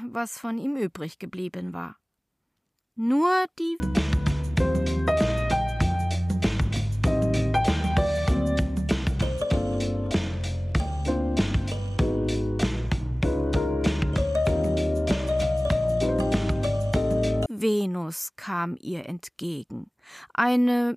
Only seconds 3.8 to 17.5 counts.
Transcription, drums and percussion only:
3.83 high conga, shaker
3.95 snare, closed hi-hat, shaker
4.13 kick, shaker
4.26 kick, snare, closed hi-hat, low conga, shaker
4.44 shaker
4.57 kick, closed hi-hat, shaker
4.75 high conga, shaker
4.86 closed hi-hat, shaker
5.07 shaker
5.17 snare, closed hi-hat, shaker
5.37 shaker
5.50 closed hi-hat, high conga, low conga, shaker
5.68 shaker
5.80 kick, closed hi-hat, shaker
5.99 shaker
6.11 closed hi-hat, shaker
6.30 high conga, shaker
6.42 snare, closed hi-hat, shaker
6.59 kick, shaker
6.72 closed hi-hat, low conga, shaker
6.92 shaker
7.04 kick, closed hi-hat, shaker
7.22 high conga, shaker
7.34 closed hi-hat, low conga, shaker
7.55 shaker
7.64 snare, closed hi-hat, shaker
7.84 high conga, shaker
7.97 kick, open hi-hat, high conga, low conga, shaker
8.15 shaker
8.27 kick, closed hi-hat, shaker
8.46 shaker
8.57 kick, closed hi-hat, shaker
8.77 high conga, shaker
8.89 snare, closed hi-hat, shaker
9.07 kick, closed hi-hat, shaker
9.20 kick, snare, closed hi-hat, low conga, shaker
9.38 shaker
9.50 kick, closed hi-hat
9.80 closed hi-hat
10.11 snare, closed hi-hat
10.44 closed hi-hat
10.75 kick, closed hi-hat
11.05 closed hi-hat
11.37 snare, closed hi-hat
11.54 kick, closed hi-hat
11.67 closed hi-hat
11.99 kick, closed hi-hat
12.28 closed hi-hat
12.59 snare, closed hi-hat
12.92 kick, closed hi-hat
13.23 kick, closed hi-hat
13.53 kick, closed hi-hat
13.84 snare, closed hi-hat
14.02 kick
14.16 kick, closed hi-hat
14.46 kick, closed hi-hat, shaker
14.64 high conga, shaker
14.77 closed hi-hat, shaker
14.96 shaker
15.07 snare, closed hi-hat, high conga, shaker
15.27 shaker
15.39 closed hi-hat, high conga, low conga, shaker
15.57 shaker
15.70 kick, closed hi-hat, shaker
15.88 shaker
16.00 closed hi-hat, shaker
16.19 high conga, shaker
16.32 snare, closed hi-hat, shaker
16.49 kick, shaker
16.63 closed hi-hat, low conga, shaker
16.80 shaker
16.93 kick, closed hi-hat, shaker
17.11 high conga, shaker
17.23 closed hi-hat, shaker
17.42 shaker

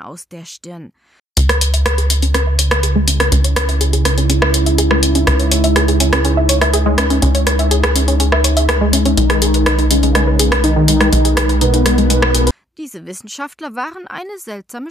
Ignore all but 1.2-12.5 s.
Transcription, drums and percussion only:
1.37 closed hi-hat
1.49 cross-stick, closed hi-hat
1.61 closed hi-hat
1.74 closed hi-hat
1.86 cross-stick, closed hi-hat
1.98 closed hi-hat
2.10 closed hi-hat
2.22 closed hi-hat
2.34 cross-stick, closed hi-hat
2.59 closed hi-hat
2.71 cross-stick, closed hi-hat
2.83 closed hi-hat
3.08 closed hi-hat
3.20 cross-stick, closed hi-hat
3.32 closed hi-hat
3.44 closed hi-hat
3.56 cross-stick, closed hi-hat
3.69 closed hi-hat
3.81 closed hi-hat
3.93 closed hi-hat
4.05 cross-stick, closed hi-hat
4.18 closed hi-hat
4.30 closed hi-hat
4.42 cross-stick
4.54 closed hi-hat
4.66 closed hi-hat
4.78 closed hi-hat
4.91 cross-stick
5.03 closed hi-hat
5.15 closed hi-hat
5.27 cross-stick, closed hi-hat
5.40 closed hi-hat
5.52 closed hi-hat
5.64 closed hi-hat
5.76 cross-stick, closed hi-hat
5.88 closed hi-hat
6.00 closed hi-hat
6.13 cross-stick, closed hi-hat
6.25 closed hi-hat
6.49 closed hi-hat
6.61 cross-stick, closed hi-hat
6.74 closed hi-hat
6.98 cross-stick, closed hi-hat
7.10 closed hi-hat
7.22 closed hi-hat
7.35 closed hi-hat
7.47 cross-stick, closed hi-hat
7.59 closed hi-hat
7.71 closed hi-hat
7.84 cross-stick, closed hi-hat
7.96 closed hi-hat
8.08 closed hi-hat
8.20 closed hi-hat
8.32 cross-stick
8.44 closed hi-hat
8.57 closed hi-hat
8.69 cross-stick, closed hi-hat
8.93 closed hi-hat
9.05 closed hi-hat
9.17 closed hi-hat
9.30 cross-stick, closed hi-hat
9.42 closed hi-hat
9.54 closed hi-hat
9.66 cross-stick, closed hi-hat
9.79 closed hi-hat
9.91 closed hi-hat
10.03 closed hi-hat
10.15 cross-stick, closed hi-hat
10.39 closed hi-hat
10.52 cross-stick, closed hi-hat
10.64 closed hi-hat
10.88 closed hi-hat
11.01 cross-stick, closed hi-hat
11.13 closed hi-hat
11.25 closed hi-hat
11.37 cross-stick, closed hi-hat
11.49 closed hi-hat
11.61 closed hi-hat
11.74 closed hi-hat
11.86 cross-stick, closed hi-hat
11.98 closed hi-hat
12.10 closed hi-hat
12.22 cross-stick
12.35 closed hi-hat
12.47 closed hi-hat

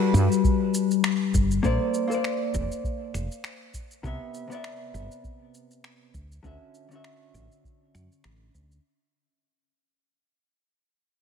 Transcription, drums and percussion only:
0.15 shaker
0.32 shaker
0.44 kick, shaker
0.74 shaker
0.91 shaker
1.04 finger snap, shaker
1.34 kick, shaker
1.51 shaker
1.64 kick, shaker
1.94 shaker
2.11 shaker
2.24 finger snap, shaker
2.54 kick, shaker
2.72 shaker
2.84 kick, shaker
3.14 finger snap, shaker
3.32 shaker
3.44 finger snap, shaker
3.74 kick, shaker
3.91 shaker
4.04 kick, shaker
4.34 shaker
4.51 shaker
4.64 finger snap, shaker
4.95 shaker
5.12 shaker
5.24 kick, shaker
5.54 shaker
5.71 shaker
5.84 finger snap, shaker
6.14 kick, shaker
6.32 shaker
6.44 kick, shaker
6.75 shaker
6.91 shaker
7.04 finger snap, shaker
7.34 kick, shaker
7.52 shaker
7.64 kick, shaker
7.95 finger snap, shaker
8.12 shaker
8.24 finger snap, shaker
8.54 kick, shaker
8.72 shaker

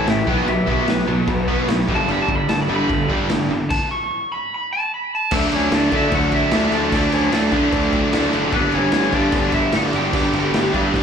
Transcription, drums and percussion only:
0.07 snare, crash
0.27 kick
0.48 crash
0.68 kick
0.88 snare, crash
1.27 kick, crash
1.48 kick
1.68 snare, crash
1.89 kick
2.08 crash
2.28 kick
2.49 snare, crash
2.90 kick, crash
3.10 kick
3.29 snare, crash
3.70 kick, crash
5.31 kick, crash
5.52 crash
5.72 snare, crash
5.92 kick, crash
6.12 kick, crash
6.32 kick, crash
6.51 snare, crash
6.72 crash
6.92 kick, crash
7.12 crash
7.32 snare, crash
7.52 kick, crash
7.72 kick, crash
7.93 kick, crash
8.13 snare, crash
8.33 crash
8.52 kick, crash
8.72 crash
8.92 snare, crash
9.12 kick, crash
9.32 kick, crash
9.52 kick, crash
9.72 snare, crash
9.93 crash
10.13 kick, crash
10.33 crash
10.54 snare, crash
10.74 kick, crash
10.94 kick, snare

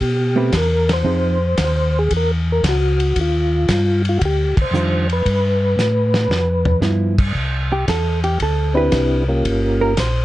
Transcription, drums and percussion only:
0.00 kick, ride
0.53 kick, snare, hi-hat pedal, ride
0.89 snare, ride
1.58 kick, snare, hi-hat pedal, ride
2.11 kick, ride
2.64 kick, snare, hi-hat pedal, ride
3.00 ride
3.16 kick, ride
3.69 kick, snare, hi-hat pedal, ride
4.05 ride
4.21 kick, ride
4.57 kick, crash
4.74 hi-hat pedal
5.10 ride
5.26 kick, ride
5.79 snare, hi-hat pedal
6.14 snare
6.31 snare
6.65 floor tom
6.82 snare, hi-hat pedal
7.18 kick, crash
7.35 kick
7.88 kick, snare, hi-hat pedal, ride
8.24 ride
8.40 kick, ride
8.92 kick, snare, hi-hat pedal, ride
9.45 kick, ride
9.97 kick, snare, hi-hat pedal, ride

